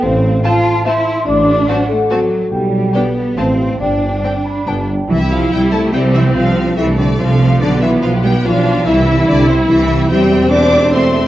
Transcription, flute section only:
\new Staff \with { instrumentName = "Flute section" } { \time 3/4 \key c \major \tempo 4 = 144 f''4 a''4 c'''4 | d'''4 fis''2 | g''4 d''4 f''4 | g''4 g''8 b''8 a''8 g''8 |
r2. | r2. | r2. | r2. |
r2. | }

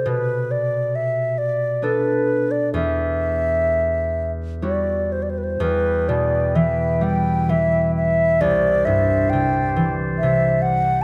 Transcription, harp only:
\new Staff \with { instrumentName = "Harp" } { \clef bass \time 3/4 \key e \minor \tempo 4 = 66 b,2 <b d' a'>4 | e,2 <g e' fis'>4 | e,8 b,8 e8 g8 e4 | c,8 g,8 c8 e8 c4 | }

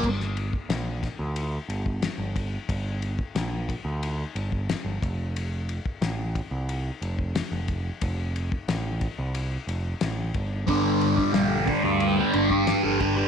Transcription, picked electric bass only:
\new Staff \with { instrumentName = "Picked electric bass" } { \clef bass \time 4/4 \key g \minor \tempo 4 = 90 g,,4 bes,,8. d,8. g,,8. g,,8. | g,,4 bes,,8. d,8. g,,8. g,,16 f,,8~ | f,,4 a,,8. c,8. f,,8. f,,8. | f,,4 a,,8. c,8. f,,8 a,,8 g,,8 |
g,,4 bes,,8. d,8. g,,8. g,,8. | }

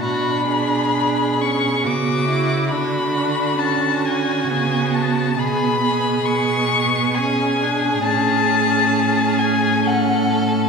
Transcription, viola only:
\new Staff \with { instrumentName = "Viola" } { \time 3/4 \key b \dorian \tempo 4 = 67 d'4 d'8 cis'8 b8 e'8 | d'4 cis'4 b4 | b4 b4 cis'8 d'8 | cis'2. | }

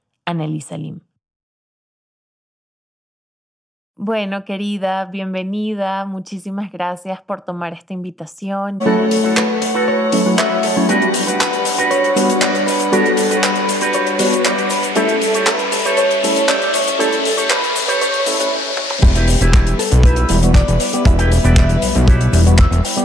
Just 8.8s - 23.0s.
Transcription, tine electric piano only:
\new Staff \with { instrumentName = "Tine electric piano" } { \time 4/4 \key e \dorian \tempo 4 = 118 <fis a cis' e' a'>16 r2 r16 <fis a cis' e' a'>16 <fis a cis' e' b'>16 r8. <fis a cis' e' cis''>16 | <g b d' fis' b'>16 r2 r16 <g b d' fis' b'>16 r4 r16 | <g b d' fis' b'>16 r2 r16 <g b d' fis' b'>16 r4 r16 | <g a cis' e' a'>16 r2 r16 <g a cis' e' a'>16 r4 r16 |
<g a cis' e' a'>16 r2 r16 <g a cis' e' a'>16 <g a cis' e' b'>16 r4 | <g b e'>16 r2 r16 <g b e'>16 <g b fis'>16 r8. <g b g'>16 | <g b e'>16 r2 r16 <g b e'>16 <g b fis'>16 r8. <g b g'>16 | }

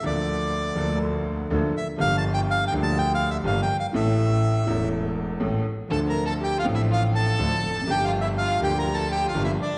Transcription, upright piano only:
\new Staff \with { instrumentName = "Upright piano" } { \clef bass \time 4/4 \key g \dorian \tempo 4 = 122 <d, d f bes d' a'>4. <d, d f bes d' a'>4. <d, d f bes d' a'>8 r8 | <g,, g, f bes d' g'>4. <d, d f bes d' g'>4. <g,, g, f bes d' g'>8 r8 | <a,, a, e a cis' a'>4. <e,, e, e a cis' a'>4. <a,, a, e a cis' a'>8 r8 | <d, d f c' d' a'>4. <a,, a, f c' d' a'>4. <d, d f c' d' a'>8 r32 e,32 f,32 fis,32 |
<g,, g, f bes d' g'>4. <d, d f bes d' g'>4. <g,, g, f bes d' g'>8 r8 | }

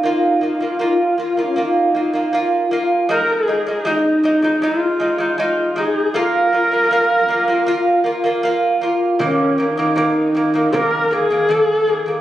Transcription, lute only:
\new Staff \with { instrumentName = "Lute" } { \time 4/4 \tempo 4 = 79 <bes f'>8 <bes f'>16 <bes f'>16 <bes f'>8 <bes f'>16 <bes f'>16 <bes f'>8 <bes f'>16 <bes f'>16 <bes f'>8 <bes f'>8 | <aes ees'>8 <aes ees'>16 <aes ees'>16 <aes ees'>8 <aes ees'>16 <aes ees'>16 <aes ees'>8 <aes ees'>16 <aes ees'>16 <aes ees'>8 <aes ees'>8 | <bes f'>8 <bes f'>16 <bes f'>16 <bes f'>8 <bes f'>16 <bes f'>16 <bes f'>8 <bes f'>16 <bes f'>16 <bes f'>8 <bes f'>8 | <ees bes>8 <ees bes>16 <ees bes>16 <ees bes>8 <ees bes>16 <ees bes>16 <ees bes>8 <ees bes>16 <ees bes>16 <ees bes>8 <ees bes>16 <ees bes>16 | }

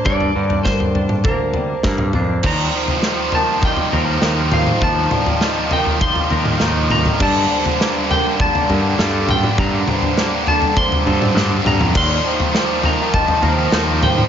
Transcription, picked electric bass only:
\new Staff \with { instrumentName = "Picked electric bass" } { \clef bass \time 4/4 \key ees \lydian \tempo 4 = 101 g,8 g,4. d,4 g,8 f,8 | ees,8 r2 ees,8 ees,4 | ees,8 r2 ees,8 ees,4 | g,8 r2 g,8 g,4 |
g,8 r2 g,8 g,8 g,16 f,16 | ees,8 r2 ees,8 ees,4 | }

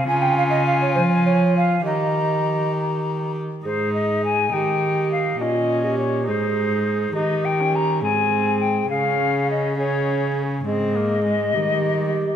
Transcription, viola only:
\new Staff \with { instrumentName = "Viola" } { \time 6/8 \key ees \mixolydian \tempo 4. = 68 f'2. | g'2~ g'8. r16 | ees'4. ees'4. | des'4. ees'4. |
ees'8. des'8. c'4. | des'4. des'4. | c'8 bes8 aes8 g4. | }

